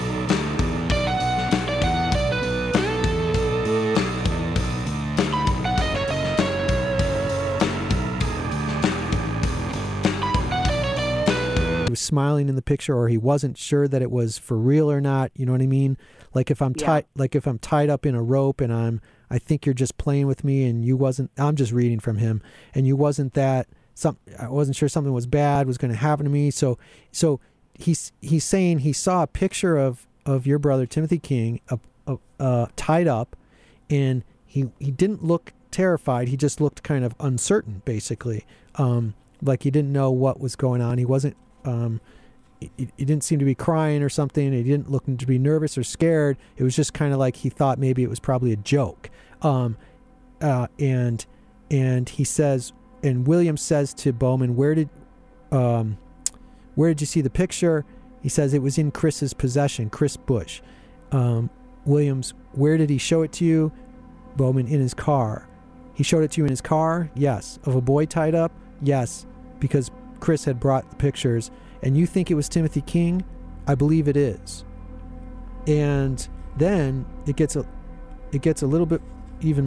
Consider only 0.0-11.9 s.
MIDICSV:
0, 0, Header, 1, 5, 480
1, 0, Start_track
1, 0, Tempo, 609756
1, 708, Time_signature, 4, 2, 24, 8
1, 9352, End_track
2, 0, Start_track
2, 0, Title_t, "Electric slide guitar"
2, 0, Program_c, 0, 29
2, 722, Note_on_c, 0, 74, 120
2, 832, Note_off_c, 0, 74, 0
2, 840, Note_on_c, 0, 78, 96
2, 1301, Note_off_c, 0, 78, 0
2, 1327, Note_on_c, 0, 74, 101
2, 1435, Note_off_c, 0, 74, 0
2, 1446, Note_on_c, 0, 78, 102
2, 1671, Note_off_c, 0, 78, 0
2, 1694, Note_on_c, 0, 74, 95
2, 1798, Note_off_c, 0, 74, 0
2, 1825, Note_on_c, 0, 71, 71
2, 2157, Note_off_c, 0, 71, 0
2, 2194, Note_on_c, 0, 69, 103
2, 3104, Note_off_c, 0, 69, 0
2, 4201, Note_on_c, 0, 83, 90
2, 4312, Note_off_c, 0, 83, 0
2, 4449, Note_on_c, 0, 78, 99
2, 4557, Note_off_c, 0, 78, 0
2, 4579, Note_on_c, 0, 75, 98
2, 4682, Note_off_c, 0, 75, 0
2, 4690, Note_on_c, 0, 73, 90
2, 4797, Note_off_c, 0, 73, 0
2, 4806, Note_on_c, 0, 75, 93
2, 5032, Note_off_c, 0, 75, 0
2, 5041, Note_on_c, 0, 73, 108
2, 5968, Note_off_c, 0, 73, 0
2, 8052, Note_on_c, 0, 83, 92
2, 8158, Note_off_c, 0, 83, 0
2, 8281, Note_on_c, 0, 78, 94
2, 8392, Note_off_c, 0, 78, 0
2, 8418, Note_on_c, 0, 74, 102
2, 8521, Note_off_c, 0, 74, 0
2, 8533, Note_on_c, 0, 73, 91
2, 8638, Note_off_c, 0, 73, 0
2, 8650, Note_on_c, 0, 74, 80
2, 8873, Note_off_c, 0, 74, 0
2, 8895, Note_on_c, 0, 71, 103
2, 9352, Note_off_c, 0, 71, 0
2, 9352, End_track
3, 0, Start_track
3, 0, Title_t, "Tonewheel organ"
3, 0, Program_c, 1, 16
3, 0, Note_on_c, 1, 63, 76
3, 0, Note_on_c, 1, 69, 68
3, 0, Note_on_c, 1, 74, 75
3, 692, Note_off_c, 1, 63, 0
3, 694, Note_off_c, 1, 74, 0
3, 695, Note_off_c, 1, 69, 0
3, 714, Note_on_c, 1, 70, 61
3, 718, Note_on_c, 1, 76, 65
3, 719, Note_on_c, 1, 75, 68
3, 856, Note_on_c, 1, 69, 74
3, 857, Note_off_c, 1, 75, 0
3, 859, Note_on_c, 1, 74, 78
3, 866, Note_on_c, 1, 75, 71
3, 871, Note_off_c, 1, 70, 0
3, 873, Note_off_c, 1, 76, 0
3, 2606, Note_off_c, 1, 69, 0
3, 2608, Note_off_c, 1, 74, 0
3, 2611, Note_off_c, 1, 75, 0
3, 2634, Note_on_c, 1, 69, 67
3, 2635, Note_on_c, 1, 75, 67
3, 2638, Note_on_c, 1, 74, 74
3, 4534, Note_off_c, 1, 69, 0
3, 4534, Note_off_c, 1, 75, 0
3, 4536, Note_off_c, 1, 74, 0
3, 4545, Note_on_c, 1, 70, 67
3, 4547, Note_on_c, 1, 69, 71
3, 4553, Note_on_c, 1, 64, 70
3, 6442, Note_off_c, 1, 69, 0
3, 6449, Note_off_c, 1, 70, 0
3, 6449, Note_on_c, 1, 68, 67
3, 6451, Note_on_c, 1, 69, 62
3, 6453, Note_off_c, 1, 64, 0
3, 6458, Note_on_c, 1, 63, 70
3, 6585, Note_off_c, 1, 68, 0
3, 6595, Note_on_c, 1, 67, 71
3, 6595, Note_on_c, 1, 68, 72
3, 6599, Note_on_c, 1, 62, 70
3, 6621, Note_off_c, 1, 69, 0
3, 6624, Note_off_c, 1, 63, 0
3, 8354, Note_off_c, 1, 68, 0
3, 8355, Note_off_c, 1, 67, 0
3, 8356, Note_off_c, 1, 62, 0
3, 8392, Note_on_c, 1, 69, 73
3, 8397, Note_on_c, 1, 63, 65
3, 8400, Note_on_c, 1, 62, 71
3, 9352, Note_off_c, 1, 62, 0
3, 9352, Note_off_c, 1, 63, 0
3, 9352, Note_off_c, 1, 69, 0
3, 9352, End_track
4, 0, Start_track
4, 0, Title_t, "Fingered electric bass"
4, 0, Program_c, 2, 33
4, 0, Note_on_c, 2, 35, 99
4, 191, Note_off_c, 2, 35, 0
4, 216, Note_on_c, 2, 38, 93
4, 445, Note_off_c, 2, 38, 0
4, 464, Note_on_c, 2, 40, 103
4, 689, Note_off_c, 2, 40, 0
4, 703, Note_on_c, 2, 35, 87
4, 929, Note_off_c, 2, 35, 0
4, 951, Note_on_c, 2, 35, 91
4, 1173, Note_off_c, 2, 35, 0
4, 1189, Note_on_c, 2, 35, 82
4, 1413, Note_off_c, 2, 35, 0
4, 1425, Note_on_c, 2, 40, 101
4, 1650, Note_off_c, 2, 40, 0
4, 1672, Note_on_c, 2, 35, 103
4, 1894, Note_off_c, 2, 35, 0
4, 1921, Note_on_c, 2, 35, 81
4, 2139, Note_off_c, 2, 35, 0
4, 2154, Note_on_c, 2, 35, 84
4, 2376, Note_off_c, 2, 35, 0
4, 2389, Note_on_c, 2, 40, 101
4, 2613, Note_off_c, 2, 40, 0
4, 2634, Note_on_c, 2, 35, 84
4, 2856, Note_off_c, 2, 35, 0
4, 2876, Note_on_c, 2, 45, 101
4, 3096, Note_off_c, 2, 45, 0
4, 3110, Note_on_c, 2, 35, 83
4, 3333, Note_off_c, 2, 35, 0
4, 3347, Note_on_c, 2, 40, 95
4, 3572, Note_off_c, 2, 40, 0
4, 3592, Note_on_c, 2, 35, 80
4, 3815, Note_off_c, 2, 35, 0
4, 3829, Note_on_c, 2, 38, 91
4, 4279, Note_off_c, 2, 38, 0
4, 4305, Note_on_c, 2, 35, 98
4, 4531, Note_off_c, 2, 35, 0
4, 4549, Note_on_c, 2, 30, 93
4, 4773, Note_off_c, 2, 30, 0
4, 4787, Note_on_c, 2, 30, 83
4, 5012, Note_off_c, 2, 30, 0
4, 5023, Note_on_c, 2, 30, 90
4, 5250, Note_off_c, 2, 30, 0
4, 5265, Note_on_c, 2, 35, 92
4, 5491, Note_off_c, 2, 35, 0
4, 5504, Note_on_c, 2, 30, 95
4, 5731, Note_off_c, 2, 30, 0
4, 5748, Note_on_c, 2, 30, 75
4, 5973, Note_off_c, 2, 30, 0
4, 5991, Note_on_c, 2, 30, 86
4, 6214, Note_off_c, 2, 30, 0
4, 6226, Note_on_c, 2, 35, 102
4, 6451, Note_off_c, 2, 35, 0
4, 6462, Note_on_c, 2, 28, 82
4, 6689, Note_off_c, 2, 28, 0
4, 6702, Note_on_c, 2, 38, 101
4, 6929, Note_off_c, 2, 38, 0
4, 6940, Note_on_c, 2, 28, 88
4, 7168, Note_off_c, 2, 28, 0
4, 7185, Note_on_c, 2, 33, 88
4, 7411, Note_off_c, 2, 33, 0
4, 7423, Note_on_c, 2, 28, 85
4, 7649, Note_off_c, 2, 28, 0
4, 7658, Note_on_c, 2, 31, 91
4, 8112, Note_off_c, 2, 31, 0
4, 8141, Note_on_c, 2, 28, 99
4, 8368, Note_off_c, 2, 28, 0
4, 8380, Note_on_c, 2, 35, 95
4, 8608, Note_off_c, 2, 35, 0
4, 8626, Note_on_c, 2, 35, 82
4, 8851, Note_off_c, 2, 35, 0
4, 8862, Note_on_c, 2, 35, 89
4, 9089, Note_off_c, 2, 35, 0
4, 9106, Note_on_c, 2, 40, 99
4, 9331, Note_off_c, 2, 40, 0
4, 9352, End_track
5, 0, Start_track
5, 0, Title_t, "Drums"
5, 227, Note_on_c, 9, 46, 79
5, 237, Note_on_c, 9, 38, 114
5, 305, Note_off_c, 9, 46, 0
5, 316, Note_off_c, 9, 38, 0
5, 466, Note_on_c, 9, 36, 98
5, 467, Note_on_c, 9, 46, 62
5, 545, Note_off_c, 9, 36, 0
5, 546, Note_off_c, 9, 46, 0
5, 707, Note_on_c, 9, 36, 98
5, 711, Note_on_c, 9, 46, 75
5, 786, Note_off_c, 9, 36, 0
5, 790, Note_off_c, 9, 46, 0
5, 946, Note_on_c, 9, 46, 60
5, 1025, Note_off_c, 9, 46, 0
5, 1084, Note_on_c, 9, 38, 32
5, 1163, Note_off_c, 9, 38, 0
5, 1190, Note_on_c, 9, 46, 90
5, 1201, Note_on_c, 9, 38, 118
5, 1269, Note_off_c, 9, 46, 0
5, 1279, Note_off_c, 9, 38, 0
5, 1431, Note_on_c, 9, 36, 101
5, 1434, Note_on_c, 9, 46, 58
5, 1509, Note_off_c, 9, 36, 0
5, 1513, Note_off_c, 9, 46, 0
5, 1669, Note_on_c, 9, 36, 102
5, 1673, Note_on_c, 9, 46, 77
5, 1748, Note_off_c, 9, 36, 0
5, 1752, Note_off_c, 9, 46, 0
5, 1912, Note_on_c, 9, 46, 60
5, 1990, Note_off_c, 9, 46, 0
5, 2153, Note_on_c, 9, 46, 84
5, 2163, Note_on_c, 9, 38, 118
5, 2232, Note_off_c, 9, 46, 0
5, 2242, Note_off_c, 9, 38, 0
5, 2393, Note_on_c, 9, 36, 107
5, 2400, Note_on_c, 9, 46, 55
5, 2472, Note_off_c, 9, 36, 0
5, 2479, Note_off_c, 9, 46, 0
5, 2632, Note_on_c, 9, 36, 81
5, 2639, Note_on_c, 9, 46, 69
5, 2711, Note_off_c, 9, 36, 0
5, 2718, Note_off_c, 9, 46, 0
5, 2875, Note_on_c, 9, 46, 59
5, 2954, Note_off_c, 9, 46, 0
5, 3111, Note_on_c, 9, 46, 74
5, 3121, Note_on_c, 9, 38, 111
5, 3190, Note_off_c, 9, 46, 0
5, 3200, Note_off_c, 9, 38, 0
5, 3350, Note_on_c, 9, 36, 103
5, 3351, Note_on_c, 9, 46, 56
5, 3429, Note_off_c, 9, 36, 0
5, 3430, Note_off_c, 9, 46, 0
5, 3589, Note_on_c, 9, 46, 77
5, 3590, Note_on_c, 9, 36, 96
5, 3667, Note_off_c, 9, 46, 0
5, 3669, Note_off_c, 9, 36, 0
5, 3832, Note_on_c, 9, 46, 61
5, 3910, Note_off_c, 9, 46, 0
5, 4071, Note_on_c, 9, 46, 87
5, 4082, Note_on_c, 9, 38, 117
5, 4150, Note_off_c, 9, 46, 0
5, 4160, Note_off_c, 9, 38, 0
5, 4304, Note_on_c, 9, 46, 57
5, 4308, Note_on_c, 9, 36, 107
5, 4383, Note_off_c, 9, 46, 0
5, 4387, Note_off_c, 9, 36, 0
5, 4547, Note_on_c, 9, 46, 78
5, 4548, Note_on_c, 9, 36, 97
5, 4626, Note_off_c, 9, 46, 0
5, 4627, Note_off_c, 9, 36, 0
5, 4673, Note_on_c, 9, 38, 32
5, 4752, Note_off_c, 9, 38, 0
5, 4785, Note_on_c, 9, 46, 61
5, 4863, Note_off_c, 9, 46, 0
5, 4911, Note_on_c, 9, 38, 34
5, 4990, Note_off_c, 9, 38, 0
5, 5018, Note_on_c, 9, 46, 80
5, 5028, Note_on_c, 9, 38, 122
5, 5096, Note_off_c, 9, 46, 0
5, 5107, Note_off_c, 9, 38, 0
5, 5262, Note_on_c, 9, 46, 64
5, 5266, Note_on_c, 9, 36, 96
5, 5341, Note_off_c, 9, 46, 0
5, 5345, Note_off_c, 9, 36, 0
5, 5505, Note_on_c, 9, 36, 104
5, 5505, Note_on_c, 9, 46, 84
5, 5584, Note_off_c, 9, 36, 0
5, 5584, Note_off_c, 9, 46, 0
5, 5741, Note_on_c, 9, 46, 65
5, 5820, Note_off_c, 9, 46, 0
5, 5982, Note_on_c, 9, 46, 84
5, 5992, Note_on_c, 9, 38, 122
5, 6061, Note_off_c, 9, 46, 0
5, 6071, Note_off_c, 9, 38, 0
5, 6222, Note_on_c, 9, 46, 57
5, 6224, Note_on_c, 9, 36, 100
5, 6300, Note_off_c, 9, 46, 0
5, 6303, Note_off_c, 9, 36, 0
5, 6458, Note_on_c, 9, 46, 78
5, 6463, Note_on_c, 9, 36, 81
5, 6537, Note_off_c, 9, 46, 0
5, 6542, Note_off_c, 9, 36, 0
5, 6702, Note_on_c, 9, 46, 52
5, 6781, Note_off_c, 9, 46, 0
5, 6830, Note_on_c, 9, 38, 32
5, 6909, Note_off_c, 9, 38, 0
5, 6947, Note_on_c, 9, 46, 75
5, 6958, Note_on_c, 9, 38, 113
5, 7026, Note_off_c, 9, 46, 0
5, 7036, Note_off_c, 9, 38, 0
5, 7181, Note_on_c, 9, 46, 51
5, 7184, Note_on_c, 9, 36, 94
5, 7260, Note_off_c, 9, 46, 0
5, 7263, Note_off_c, 9, 36, 0
5, 7426, Note_on_c, 9, 36, 92
5, 7429, Note_on_c, 9, 46, 77
5, 7504, Note_off_c, 9, 36, 0
5, 7508, Note_off_c, 9, 46, 0
5, 7661, Note_on_c, 9, 46, 63
5, 7740, Note_off_c, 9, 46, 0
5, 7900, Note_on_c, 9, 46, 78
5, 7910, Note_on_c, 9, 38, 117
5, 7979, Note_off_c, 9, 46, 0
5, 7989, Note_off_c, 9, 38, 0
5, 8143, Note_on_c, 9, 36, 102
5, 8148, Note_on_c, 9, 46, 51
5, 8222, Note_off_c, 9, 36, 0
5, 8226, Note_off_c, 9, 46, 0
5, 8384, Note_on_c, 9, 36, 100
5, 8388, Note_on_c, 9, 46, 72
5, 8463, Note_off_c, 9, 36, 0
5, 8466, Note_off_c, 9, 46, 0
5, 8630, Note_on_c, 9, 46, 57
5, 8709, Note_off_c, 9, 46, 0
5, 8866, Note_on_c, 9, 46, 84
5, 8876, Note_on_c, 9, 38, 119
5, 8944, Note_off_c, 9, 46, 0
5, 8955, Note_off_c, 9, 38, 0
5, 9105, Note_on_c, 9, 36, 100
5, 9107, Note_on_c, 9, 46, 54
5, 9183, Note_off_c, 9, 36, 0
5, 9185, Note_off_c, 9, 46, 0
5, 9352, End_track
0, 0, End_of_file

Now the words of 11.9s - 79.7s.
was smiling in the picture or he wasn't sure that it was for real or not. You know what I mean? Like if I'm Yeah. tied, like if I'm tied up in a rope and I'm, I think you're just playing with me and you wasn't. I'm just reading from him, and you wasn't that. Some I wasn't sure something was bad was going to happen to me. So, so he's he's saying he saw a picture of of your brother Timothy King, uh, uh, uh, tied up, and he he didn't look terrified. He just looked kind of uncertain, basically, um, like he didn't know what was going on. He wasn't. Um, he, he didn't seem to be crying or something. He didn't look to be nervous or scared. It was just kind of like he thought maybe it was probably a joke. Um, uh, and and he says, and William says to Bowman, "Where did, um, where did you see the picture?" He says it was in Chris's possession, Chris Busch. Um, Williams, where did he show it to you? Bowman, in his car. He showed it to you in his car? Yes. Of a boy tied up? Yes. Because Chris had brought the pictures. And you think it was Timothy King? I believe it is. And then it gets a it gets a little bit even